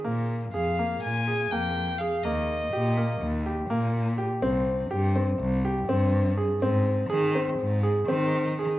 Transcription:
X:1
M:9/8
L:1/8
Q:3/8=82
K:Bbdor
V:1 name="Violin"
z2 f2 a2 g2 f | e4 z4 z | z8 z | z8 z |]
V:2 name="Grand piano"
B,2 A B,2 A B,2 A | B,2 G B,2 G B,2 G | C2 G C2 G C2 A | C2 A C2 A C2 A |]
V:3 name="Cello" clef=bass
B,,2 F,,2 B,,2 F,,3 | E,,2 B,,2 E,,2 B,,3 | C,,2 G,,2 C,,2 G,,3 | A,,2 E,2 A,,2 E,3 |]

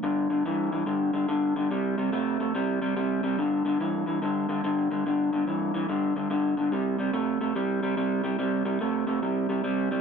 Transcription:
X:1
M:4/4
L:1/8
Q:"Swing" 1/4=144
K:C
V:1 name="Clean electric guitar" clef=bass
[G,,D,] [G,,D,] [G,,E,] [G,,E,] [G,,D,] [G,,D,] [G,,D,] [G,,D,] | [C,G,] [C,G,] [C,A,] [C,A,] [C,G,] [C,G,] [C,G,] [C,G,] | [G,,D,] [G,,D,] [G,,E,] [G,,E,] [G,,D,] [G,,D,] [G,,D,] [G,,D,] | [G,,D,] [G,,D,] [G,,E,] [G,,E,] [G,,D,] [G,,D,] [G,,D,] [G,,D,] |
[C,G,] [C,G,] [C,A,] [C,A,] [C,G,] [C,G,] [C,G,] [C,G,] | [C,G,] [C,G,] [C,A,] [C,A,] [C,G,] [C,G,] [C,G,] [C,G,] |]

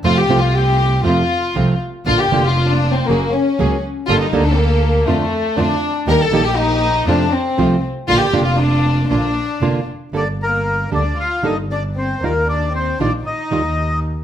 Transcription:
X:1
M:4/4
L:1/16
Q:1/4=118
K:Bb
V:1 name="Bandoneon"
z16 | z16 | z16 | z16 |
z16 | [K:Gm] d2 B4 d2 f2 e2 d2 c2 | B2 d2 c2 d2 e6 z2 |]
V:2 name="String section"
[A,CF]2 [A,CF]6 [A,CF]2 z2 [A,CF]2 z2 | [B,DF]2 [B,DF]6 [B,_G_A]2 z2 [B,GA]2 z2 | [B,GA]2 [B,GA]6 [A,DF]2 z2 [A,DF]2 z2 | [B,EG]2 [B,EG]6 [A,CF]2 z2 [A,CF]2 z2 |
[B,DF]2 [B,DF]6 [B,DF]2 z2 [B,DF]2 z2 | [K:Gm] z16 | z16 |]
V:3 name="Violin section"
F G2 F G4 F6 z2 | F G2 F2 D2 C B,2 _D4 z2 | F E2 D B,4 A,4 D3 z | B A2 G E4 D2 C4 z2 |
F G2 F D4 D6 z2 | [K:Gm] D2 B,4 D2 F2 E2 D2 C2 | B,2 D2 C2 D2 E6 z2 |]
V:4 name="Nylon-string guitar"
[C,F,A,CF]2 [C,F,A,CF]2 z4 [C,F,A,CF]2 z2 [C,F,A,CF]2 z2 | [D,B,DF]2 [D,B,DF]2 z4 [_G,B,_D_A]2 z2 [G,B,DA]2 z2 | [D,G,B,DA]2 [D,G,B,DA]2 z4 [D,A,DF]2 z2 [D,A,DF]2 z2 | [E,G,B,EG]2 [E,G,B,EG]2 z4 [C,F,A,CF]2 z2 [C,F,A,CF]2 z2 |
[D,B,DF]2 [D,B,DF]2 z4 [D,B,DF]2 z2 [D,B,DF]2 z2 | [K:Gm] [D,G,B,DA]2 z4 [D,G,B,DA]2 z2 [D,G,B,DA]2 z4 | [E,G,EF]2 z4 [E,G,EF]2 z2 [E,G,EF]2 z4 |]
V:5 name="Double bass" clef=bass
F,,2 C,,6 F,,2 z2 C,,2 z2 | B,,,2 F,,,6 _G,,,2 z2 _D,,2 z2 | G,,,2 D,,6 F,,2 z2 F,,2 z2 | E,,2 B,,,6 F,,2 z2 C,,2 z2 |
B,,,2 F,,,6 B,,,2 z2 F,,,2 z2 | [K:Gm] G,,,6 D,,2 z2 G,,,6 | E,,6 B,,,2 z2 E,,6 |]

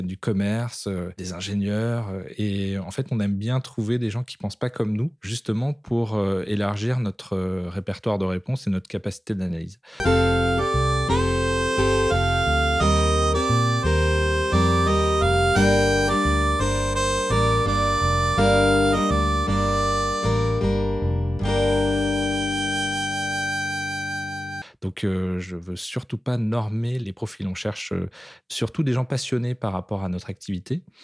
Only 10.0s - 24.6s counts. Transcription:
X:1
M:4/4
L:1/16
Q:"Swing 16ths" 1/4=86
K:Gm
V:1 name="Harmonica"
f3 d3 c6 f4 | e3 d3 c4 d2 e2 f2 | g3 d3 c2 c2 d2 d4 | f3 e d2 d6 z4 |
g16 |]
V:2 name="Steel-string acoustic guitar"
[F,CGA]3 [CGA]3 [F,CGA]4 [F,CGA]2 [F,CGA]4 | [E,G,CGB]3 [CGB]3 [G,CGB]4 [G,CGB]2 [G,CGB]4 | [G,,D,G,B,DB]3 [G,B,DB]3 [G,B,DB]4 [G,B,DB]2 [G,B,DB]4 | [G,,D,G,B,DB]3 [G,B,DB]3 [G,B,DB]4 [G,B,DB]2 [G,B,DB]4 |
[G,,D,G,B,DB]16 |]
V:3 name="Fingered electric bass" clef=bass
F,,,4 C,,2 F,,,4 G,,,2 F,,,2 D,,2 | E,,4 B,,2 E,,4 F,,2 E,,2 F,,,2 | G,,,4 D,,2 G,,,4 A,,,2 G,,,2 F,,,2 | G,,,4 D,,2 G,,,4 A,,,2 G,,,2 F,,,2 |
G,,,16 |]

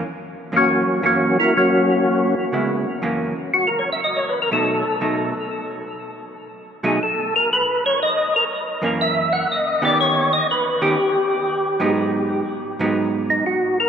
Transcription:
X:1
M:4/4
L:1/16
Q:"Swing" 1/4=121
K:F#mix
V:1 name="Tonewheel organ"
z4 [F,A,CF]4 [F,A,CF]2 [A,EFA]2 [F,A,CF]4- | [F,A,CF]2 z8 z2 F A c e | d c B A =A6 z6 | z6 G2 =A2 ^A2 B2 c2 |
d2 A2 z4 e2 f2 d2 =d2 | c2 d2 B2 =G8- G2 | z8 z2 D2 F2 A2 |]
V:2 name="Hollow-body jazz guitar"
z4 [F,,E,A,C]2 z2 [F,,E,A,C]2 z6 | z4 [C,G,B,E]2 z2 [F,,E,A,C]2 z6 | z4 [B,,F,=A,D]2 z2 [B,,F,A,D]2 z6 | z6 [B,,F,=A,D]2 z8 |
z6 [F,,E,A,C]6 z2 [D,B,C=G]2- | [D,B,C=G]4 z2 [D,B,CG]2 z6 [^G,,F,B,D]2- | [G,,F,B,D]4 z2 [G,,F,B,D]6 z4 |]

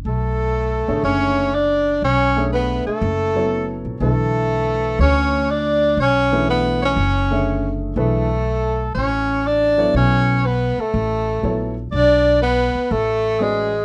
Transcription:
X:1
M:4/4
L:1/8
Q:"Swing" 1/4=121
K:Bdor
V:1 name="Alto saxophone"
A4 c2 d2 | c2 B A4 z | A4 c2 d2 | c2 B c4 z |
A4 c2 d2 | c2 B A4 z | d2 B2 A2 G2 |]
V:2 name="Grand piano"
z3 [D,A,Gce]3 z2 | z [A,DGce]3 z [F,B,EAc]3 | [D,E,A,AB]4- [D,E,A,AB] z3 | z [E,A,DGB]3 z [D,A,Gce]3 |
[E,A,DGB] z6 [F,B,EAc]- | [F,B,EAc]2 z4 [F,B,EAc] z | z6 [G,CFBd] z |]
V:3 name="Tenor saxophone"
A,4 C2 D2 | C2 B, A,4 z | A,4 C2 D2 | C2 B, C4 z |
A,4 C2 D2 | C2 B, A,4 z | D2 B,2 A,2 G,2 |]
V:4 name="Upright bass" clef=bass
B,,,3 A,,, F,,,4 | B,,,3 z F,,,3 ^A,,, | B,,,4 D,,4 | B,,,4 F,,,4 |
B,,,4 A,,,4 | B,,,3 z A,,,2 ^A,,,2 | B,,,3 z A,,,4 |]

